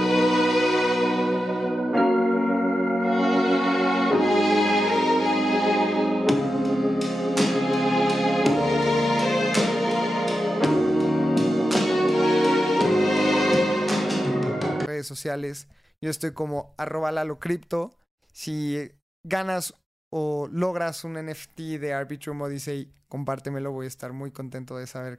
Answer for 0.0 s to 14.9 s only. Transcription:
0.00 0.84 B2 medium
0.00 1.91 F#3 medium
0.00 1.92 F#3 medium
0.00 1.91 B3 medium
0.00 1.93 B3 medium
0.00 1.56 D#4 medium
0.00 1.92 D#4 medium
0.00 1.93 D#4 medium
0.00 1.56 F#4 medium
0.00 1.92 F#4 medium
0.00 1.62 B4 loud
0.00 1.92 B4 medium
0.00 1.96 A#5 medium
1.93 4.07 A#3 medium
1.93 4.08 C#4 medium
1.93 4.09 F#4 medium
1.93 4.09 A#4 medium
1.93 4.08 F5 medium
1.97 4.09 F#3 medium
1.97 4.09 A#3 medium
1.97 4.10 C#4 medium
1.97 4.09 A#4 medium
1.97 4.09 F5 medium
3.06 4.10 A#3 medium
3.06 4.10 C#4 medium
3.06 4.10 F#4 medium
4.10 5.17 G#2 medium
4.10 6.24 G#3 medium
4.10 6.24 C4 medium
4.10 6.25 D#4 medium
4.10 6.25 F#4 medium
4.10 6.26 G#4 medium
4.14 6.26 F#3 medium
4.14 6.27 G#3 medium
4.14 5.18 C4 medium
4.14 6.26 C4 medium
4.14 5.18 D#4 medium
4.14 6.26 D#4 medium
4.14 4.86 G#4 loud
4.14 6.26 G#4 medium
4.86 5.21 A#4 loud
5.22 6.27 C4 medium
5.22 6.26 D#4 medium
5.22 6.03 G#4 medium
6.27 7.03 C#2 loud
6.27 8.42 C#3 medium
6.27 7.34 C#3 medium
6.27 8.42 F3 medium
6.27 8.41 G#3 medium
6.27 8.42 G#3 medium
6.27 8.42 C4 medium
6.27 6.36 E4 medium
6.27 8.42 G#4 medium
6.27 8.43 G#4 medium
6.27 kick loud
6.27 ride medium
6.36 8.45 F4 medium
6.65 ride soft
7.01 8.42 G#1 medium
7.01 ride medium
7.37 8.43 C4 medium
7.37 8.43 F4 medium
7.37 8.43 G#4 medium
7.37 snare loud
7.37 clap loud
7.37 ride medium
7.73 ride soft
8.10 ride medium
8.43 9.20 D2 loud
8.43 9.50 D3 medium
8.43 10.59 F3 medium
8.43 10.58 G#3 medium
8.43 10.59 G#3 medium
8.43 10.58 A#3 medium
8.43 10.59 A#3 medium
8.43 8.52 C4 soft
8.43 10.60 D4 medium
8.43 10.59 F4 medium
8.43 10.59 G#4 medium
8.43 10.60 G#4 medium
8.43 kick loud
8.43 ride medium
8.49 10.62 D4 medium
8.49 9.52 F4 medium
8.49 9.21 A#4 loud
8.82 ride soft
9.18 10.59 G#1 medium
9.18 ride medium
9.23 9.57 C5 loud
9.55 10.61 F4 medium
9.55 snare loud
9.55 clap loud
9.55 ride loud
9.59 10.38 A#4 medium
9.91 ride soft
10.28 ride medium
10.60 11.32 D#2 loud
10.60 11.67 D#3 medium
10.60 12.77 D#3 medium
10.60 12.76 F#3 medium
10.60 12.75 A#3 medium
10.60 12.77 A#3 medium
10.60 12.76 C#4 medium
10.60 12.77 C#4 medium
10.60 12.76 D#4 medium
10.60 10.70 F4 medium
10.60 12.76 F#4 medium
10.60 kick loud
10.60 ride medium
10.65 12.77 A#4 medium
10.70 12.79 F#4 medium
11.00 ride soft
11.36 12.77 A#1 loud
11.36 ride medium
11.72 12.07 F#4 medium
11.72 snare loud
11.72 clap loud
11.72 ride loud
12.08 12.78 C#4 medium
12.08 12.78 F#4 medium
12.08 12.82 A#4 loud
12.08 ride soft
12.44 ride medium
12.79 13.49 G#1 loud
12.79 13.85 G#2 medium
12.79 14.86 D#3 medium
12.79 14.86 F#3 medium
12.79 14.86 G#3 medium
12.79 14.86 C4 medium
12.79 14.86 D#4 medium
12.79 14.86 F#4 medium
12.79 14.86 G#4 medium
12.79 kick loud
12.79 ride medium
12.83 14.23 D#4 medium
12.83 14.23 F#4 medium
12.83 14.27 C5 loud
13.17 ride soft
13.53 14.86 F#1 loud
13.53 ride medium
13.89 snare medium
13.89 clap loud
14.09 snare medium
14.25 14.42 D#5 medium
14.25 high tom medium
14.43 14.61 F5 medium
14.43 mid tom medium
14.61 14.86 F#5 medium
14.61 mid tom loud
14.80 floor tom medium

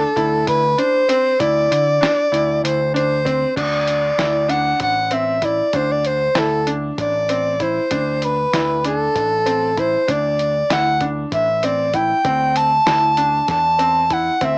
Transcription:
0.00 0.45 A4 medium
0.16 0.43 D2 medium
0.16 0.60 E4 medium
0.16 kick medium
0.16 closed hi-hat medium
0.47 0.74 D2 medium
0.47 0.80 B4 medium
0.47 kick medium
0.47 closed hi-hat medium
0.78 1.00 D4 medium
0.78 1.41 C5 loud
0.78 closed hi-hat soft
1.09 1.31 C4 medium
1.09 closed hi-hat medium
1.39 1.67 D2 medium
1.39 1.84 E4 medium
1.39 2.64 D5 loud
1.39 kick loud
1.39 closed hi-hat medium
1.71 1.98 D3 medium
1.71 closed hi-hat medium
2.01 2.23 D4 medium
2.01 snare loud
2.01 closed hi-hat medium
2.32 2.59 D2 medium
2.32 2.76 E4 medium
2.32 closed hi-hat medium
2.64 3.44 D2 medium
2.64 2.93 C5 medium
2.64 closed hi-hat medium
2.94 3.16 D4 medium
2.94 3.53 C5 medium
2.94 closed hi-hat medium
3.25 3.48 C4 medium
3.25 kick medium
3.25 closed hi-hat medium
3.56 4.10 D2 medium
3.56 4.00 D4 medium
3.56 4.51 D5 medium
3.56 kick medium
3.56 closed hi-hat medium
3.56 crash medium
3.88 closed hi-hat soft
4.18 4.72 D2 medium
4.18 4.40 E4 medium
4.18 snare medium
4.18 closed hi-hat medium
4.48 4.93 D4 medium
4.48 4.81 F#5 medium
4.48 closed hi-hat soft
4.80 5.60 A1 medium
4.80 5.15 F#5 medium
4.80 kick medium
4.80 closed hi-hat medium
5.11 5.34 C4 medium
5.11 5.46 E5 medium
5.11 closed hi-hat soft
5.42 5.65 E4 medium
5.42 5.77 D5 medium
5.42 kick medium
5.42 closed hi-hat soft
5.73 6.27 D2 medium
5.73 6.18 D4 medium
5.73 5.93 C5 medium
5.73 kick medium
5.73 closed hi-hat medium
5.92 6.08 D5 medium
6.05 6.40 C5 medium
6.05 closed hi-hat medium
6.35 6.90 D2 medium
6.35 6.58 E4 medium
6.35 6.73 A4 medium
6.35 snare medium
6.35 closed hi-hat medium
6.67 7.11 D4 medium
6.67 closed hi-hat medium
6.98 7.78 A1 medium
6.98 7.64 D5 medium
6.98 kick medium
6.98 closed hi-hat medium
7.29 7.51 C4 medium
7.29 closed hi-hat soft
7.60 7.82 E4 medium
7.60 8.26 C5 medium
7.60 kick medium
7.60 closed hi-hat medium
7.91 8.45 D2 medium
7.91 8.35 D4 medium
7.91 kick medium
7.91 closed hi-hat medium
8.22 8.86 B4 medium
8.22 closed hi-hat medium
8.53 9.07 D2 medium
8.53 8.75 E4 medium
8.53 snare medium
8.53 closed hi-hat medium
8.84 9.28 D4 medium
8.84 9.81 A4 medium
8.84 closed hi-hat medium
9.15 9.95 A1 medium
9.15 kick medium
9.15 closed hi-hat medium
9.46 9.68 C4 medium
9.46 closed hi-hat soft
9.78 9.99 E4 medium
9.78 10.13 C5 medium
9.78 kick medium
9.78 closed hi-hat soft
10.08 10.62 D2 medium
10.08 10.52 D4 medium
10.08 10.74 D5 medium
10.08 kick medium
10.08 closed hi-hat medium
10.39 closed hi-hat soft
10.70 11.24 D2 medium
10.70 10.92 E4 medium
10.70 11.07 F#5 medium
10.70 snare medium
10.70 closed hi-hat medium
11.01 11.45 D4 medium
11.01 kick medium
11.01 closed hi-hat soft
11.32 12.12 A1 medium
11.32 11.67 E5 medium
11.32 kick medium
11.32 closed hi-hat medium
11.63 11.85 C4 medium
11.63 11.97 D5 medium
11.63 closed hi-hat soft
11.94 12.16 E4 medium
11.94 12.59 G5 medium
11.94 kick medium
11.94 closed hi-hat medium
12.25 12.78 D2 medium
12.25 12.69 C4 medium
12.25 kick medium
12.25 closed hi-hat medium
12.56 13.49 A5 loud
12.56 closed hi-hat medium
12.86 13.40 D2 medium
12.86 13.08 E4 medium
12.86 snare medium
12.86 closed hi-hat medium
13.17 13.62 D4 medium
13.17 closed hi-hat medium
13.48 14.29 E2 medium
13.48 14.14 A5 medium
13.48 kick medium
13.48 snare soft
13.48 closed hi-hat medium
13.79 14.01 C4 medium
13.79 closed hi-hat soft
14.10 14.32 E4 medium
14.10 14.46 F#5 medium
14.10 kick medium
14.10 closed hi-hat medium
14.41 14.58 D2 medium
14.41 14.58 C4 medium
14.41 14.58 E5 medium
14.41 kick medium
14.41 closed hi-hat medium

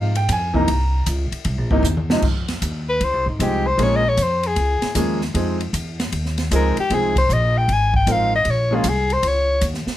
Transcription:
0.00 0.27 G#2 medium
0.00 0.10 D#4 medium
0.00 0.10 G#4 medium
0.00 0.16 F5 medium
0.15 0.28 G5 loud
0.15 ride medium
0.28 0.66 F2 medium
0.28 kick soft
0.28 hi-hat pedal soft
0.28 ride medium
0.33 0.55 G#5 medium
0.54 0.65 C3 medium
0.54 0.66 E3 medium
0.54 0.66 A#3 medium
0.54 0.66 D#4 medium
0.54 1.04 A#5 medium
0.54 kick soft
0.68 1.05 C2 medium
0.68 kick soft
0.68 ride medium
1.06 1.30 C#2 medium
1.06 kick soft
1.06 hi-hat pedal medium
1.06 ride medium
1.31 muted upright bass stroke soft
1.31 ride medium
1.45 1.57 C2 medium
1.45 kick soft
1.45 ride medium
1.57 1.70 A#1 medium
1.70 1.82 G1 medium
1.70 1.82 C3 medium
1.70 1.83 E3 medium
1.70 1.83 A#3 medium
1.70 1.83 D#4 medium
1.70 kick medium
1.83 2.21 E2 medium
1.83 hi-hat pedal medium
1.83 mid tom soft
1.97 mid tom medium
2.10 2.22 C3 medium
2.10 2.22 F3 medium
2.10 2.22 G#3 medium
2.10 2.22 D#4 medium
2.10 snare medium
2.22 2.60 F2 medium
2.22 kick medium
2.22 crash medium
2.48 snare soft
2.48 ride soft
2.62 2.99 D#2 medium
2.62 kick soft
2.62 hi-hat pedal medium
2.62 ride medium
2.89 3.06 B4 medium
3.01 3.13 C#2 medium
3.01 3.28 C5 medium
3.01 kick soft
3.01 ride medium
3.13 3.25 C2 medium
3.26 3.38 G#1 medium
3.26 3.44 D#4 soft
3.39 3.77 C2 medium
3.39 3.62 F3 medium
3.39 3.63 G#3 medium
3.39 3.63 C4 medium
3.39 3.63 D#4 medium
3.39 3.68 G4 medium
3.39 3.63 G#4 medium
3.39 kick soft
3.39 hi-hat pedal soft
3.39 ride medium
3.67 3.85 C5 medium
3.77 4.16 A#1 medium
3.77 4.01 F3 medium
3.77 4.01 G#3 medium
3.77 4.01 A#3 medium
3.77 4.02 C#4 medium
3.77 4.02 G#4 medium
3.77 kick soft
3.77 ride medium
3.83 3.98 C#5 medium
3.96 4.10 D#5 medium
4.09 4.24 C#5 medium
4.17 4.55 F2 medium
4.17 kick soft
4.17 hi-hat pedal medium
4.17 ride medium
4.22 4.48 C5 medium
4.43 4.97 G#4 medium
4.43 ride soft
4.56 4.80 C#2 medium
4.56 kick soft
4.56 ride medium
4.82 muted upright bass stroke soft
4.82 snare medium
4.82 ride soft
4.95 5.33 D#2 medium
4.95 5.18 F3 medium
4.95 5.18 G#3 medium
4.95 5.19 A#3 medium
4.95 5.19 C#4 medium
4.95 5.19 G#4 medium
4.95 kick soft
4.95 hi-hat pedal medium
4.95 ride medium
5.21 snare soft
5.34 5.72 F2 medium
5.34 5.57 F3 medium
5.34 5.57 G#3 medium
5.34 5.58 C4 medium
5.34 5.58 D#4 medium
5.34 5.58 G#4 medium
5.34 kick soft
5.34 ride medium
5.61 ride soft
5.73 6.11 E2 medium
5.73 kick soft
5.73 hi-hat pedal medium
5.73 ride medium
6.00 snare medium
6.00 ride soft
6.12 6.50 D#2 medium
6.12 kick soft
6.12 ride medium
6.26 snare soft
6.38 snare soft
6.38 ride soft
6.51 6.75 C#2 medium
6.51 6.74 F3 medium
6.51 6.75 G#3 medium
6.51 6.75 C4 medium
6.51 6.75 D#4 medium
6.51 6.75 G#4 medium
6.51 kick soft
6.51 hi-hat pedal medium
6.51 ride medium
6.55 6.77 A#4 medium
6.77 6.96 G4 medium
6.77 muted upright bass stroke soft
6.77 ride soft
6.90 7.28 C2 medium
6.90 7.13 F3 medium
6.90 7.13 G#3 medium
6.90 7.14 C4 medium
6.90 7.14 D#4 medium
6.90 7.14 G#4 medium
6.90 kick soft
6.90 ride medium
6.95 7.17 G#4 medium
7.16 7.35 C5 medium
7.16 kick medium
7.16 ride medium
7.29 7.67 A#1 medium
7.29 7.59 D#5 medium
7.29 kick soft
7.29 hi-hat pedal soft
7.58 7.74 G5 medium
7.68 8.06 G#1 medium
7.68 kick soft
7.68 ride medium
7.73 7.96 G#5 medium
7.94 8.13 G5 medium
7.94 kick medium
8.07 8.44 A1 medium
8.07 8.30 F3 medium
8.07 8.30 G#3 medium
8.07 8.30 C4 medium
8.07 8.30 D#4 medium
8.07 8.30 A#4 medium
8.07 kick soft
8.07 hi-hat pedal soft
8.07 ride medium
8.12 8.35 F5 medium
8.36 8.52 D#5 medium
8.45 8.83 A#1 medium
8.45 kick soft
8.45 ride medium
8.50 8.76 C#5 medium
8.71 8.83 F3 medium
8.71 8.83 G#3 medium
8.71 8.83 A#3 medium
8.71 8.84 C#4 medium
8.71 8.91 F4 medium
8.71 8.84 G#4 medium
8.84 9.22 C2 medium
8.84 kick soft
8.84 hi-hat pedal medium
8.84 ride medium
8.89 9.14 G#4 medium
9.10 9.29 C5 medium
9.10 ride soft
9.23 9.61 C#2 medium
9.23 kick soft
9.23 ride medium
9.28 9.64 C#5 medium
9.61 9.85 D#2 medium
9.61 kick soft
9.61 hi-hat pedal soft
9.61 ride medium
9.74 snare soft
9.86 muted upright bass stroke soft
9.86 snare soft

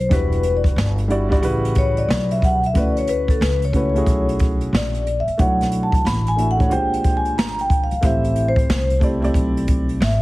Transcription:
0.00 0.13 C5 medium
0.09 0.74 E1 medium
0.09 0.98 G3 medium
0.09 0.98 D4 medium
0.09 0.99 E4 medium
0.09 0.99 F#4 medium
0.09 1.00 B4 medium
0.09 0.57 B4 medium
0.09 kick loud
0.09 closed hi-hat loud
0.32 closed hi-hat medium
0.43 closed hi-hat medium
0.57 0.87 D5 medium
0.64 kick medium
0.64 closed hi-hat medium
0.76 1.39 G1 medium
0.76 snare loud
0.98 closed hi-hat medium
1.08 1.27 G3 medium
1.08 1.27 D4 medium
1.08 1.28 E4 medium
1.08 1.28 F#4 medium
1.08 1.29 D5 medium
1.08 closed hi-hat medium
1.29 1.39 G3 medium
1.29 1.43 D4 medium
1.29 1.41 E4 medium
1.29 1.42 F#4 medium
1.29 1.44 D5 loud
1.29 kick medium
1.29 closed hi-hat soft
1.41 2.05 A1 medium
1.41 2.57 C#3 medium
1.41 2.57 G3 medium
1.41 2.58 E4 medium
1.41 2.58 F#4 medium
1.41 2.59 B4 loud
1.41 closed hi-hat loud
1.65 closed hi-hat medium
1.75 1.99 C#5 medium
1.75 kick medium
1.75 closed hi-hat medium
1.97 2.32 D5 medium
1.97 closed hi-hat soft
2.08 2.71 B1 medium
2.08 snare loud
2.31 2.43 E5 medium
2.31 closed hi-hat medium
2.42 2.63 F#5 medium
2.42 kick medium
2.42 closed hi-hat medium
2.63 2.77 E5 medium
2.63 closed hi-hat soft
2.73 3.38 D2 medium
2.73 3.62 A3 medium
2.73 3.63 C#4 medium
2.73 3.63 E4 medium
2.73 3.64 F#4 medium
2.73 3.64 B4 medium
2.73 kick loud
2.73 closed hi-hat medium
2.79 2.88 D5 medium
2.97 3.09 C#5 medium
2.97 closed hi-hat medium
3.07 3.31 B4 medium
3.07 closed hi-hat medium
3.28 3.35 A4 medium
3.28 kick medium
3.28 closed hi-hat medium
3.41 4.04 C#2 loud
3.41 3.61 B4 medium
3.41 snare medium
3.62 4.25 C#5 medium
3.62 closed hi-hat medium
3.73 3.91 A3 medium
3.73 3.92 C#4 medium
3.73 3.92 E4 medium
3.73 3.92 F#4 medium
3.73 3.93 B4 medium
3.73 kick medium
3.73 closed hi-hat medium
3.94 5.02 A3 medium
3.94 5.03 C#4 medium
3.94 5.03 E4 medium
3.94 5.04 F#4 medium
3.94 5.04 G#4 medium
3.94 closed hi-hat soft
4.06 4.69 B1 medium
4.06 kick medium
4.06 closed hi-hat medium
4.29 closed hi-hat medium
4.39 kick loud
4.39 closed hi-hat medium
4.61 closed hi-hat soft
4.73 5.24 A#1 medium
4.73 5.20 D5 medium
4.73 snare loud
4.94 closed hi-hat medium
5.07 closed hi-hat medium
5.20 5.41 E5 medium
5.27 muted upright bass stroke soft
5.27 closed hi-hat soft
5.37 6.02 B1 loud
5.37 6.26 A3 medium
5.37 6.27 D4 medium
5.37 6.27 E4 medium
5.37 6.27 F#4 medium
5.37 6.28 C#5 medium
5.37 5.85 F#5 medium
5.37 kick loud
5.37 closed hi-hat loud
5.61 snare soft
5.61 closed hi-hat medium
5.72 closed hi-hat medium
5.83 6.03 A5 medium
5.92 kick medium
5.92 closed hi-hat medium
6.05 6.67 A1 medium
6.05 6.28 B5 loud
6.05 snare loud
6.26 6.48 G#5 loud
6.26 closed hi-hat medium
6.36 6.55 A3 medium
6.36 6.55 D4 medium
6.36 6.56 E4 medium
6.36 6.56 F#4 medium
6.36 6.57 E5 medium
6.36 closed hi-hat medium
6.51 6.72 F#5 loud
6.57 6.70 A3 medium
6.57 6.68 D4 medium
6.57 6.71 E4 medium
6.57 6.71 F#4 medium
6.57 6.71 C#5 medium
6.57 kick medium
6.57 closed hi-hat soft
6.69 7.37 A#1 medium
6.69 7.85 G#3 medium
6.69 7.85 D4 medium
6.69 7.85 F4 medium
6.69 7.86 G4 medium
6.69 7.86 C5 medium
6.69 7.12 G5 loud
6.69 closed hi-hat loud
6.94 closed hi-hat medium
7.04 kick medium
7.04 closed hi-hat medium
7.17 7.38 G#5 medium
7.25 closed hi-hat soft
7.37 7.88 G#1 medium
7.37 7.60 A#5 medium
7.37 snare loud
7.59 7.82 G5 medium
7.59 closed hi-hat medium
7.70 kick loud
7.70 closed hi-hat medium
7.84 8.05 F5 medium
7.91 muted upright bass stroke soft
7.91 closed hi-hat soft
8.01 8.65 A1 loud
8.01 8.90 A3 medium
8.01 8.90 C4 medium
8.01 8.90 E4 medium
8.01 8.91 G4 medium
8.01 8.91 C5 medium
8.01 kick loud
8.01 closed hi-hat loud
8.05 8.49 E5 medium
8.24 closed hi-hat soft
8.35 closed hi-hat medium
8.48 9.09 C5 medium
8.56 kick medium
8.56 closed hi-hat medium
8.70 9.32 C2 loud
8.70 snare loud
8.90 closed hi-hat medium
9.00 9.18 A3 medium
9.00 9.19 C4 medium
9.00 9.19 E4 medium
9.00 9.20 G4 medium
9.00 9.20 D5 medium
9.00 kick medium
9.00 closed hi-hat medium
9.20 10.21 A3 medium
9.20 10.21 C4 medium
9.20 10.21 E4 medium
9.20 10.21 G4 medium
9.20 10.21 D5 medium
9.20 closed hi-hat soft
9.34 9.97 B1 medium
9.34 kick medium
9.34 closed hi-hat medium
9.57 closed hi-hat medium
9.68 kick medium
9.68 closed hi-hat medium
9.89 closed hi-hat soft
10.00 10.21 G#1 medium
10.00 10.21 E5 medium
10.00 snare loud

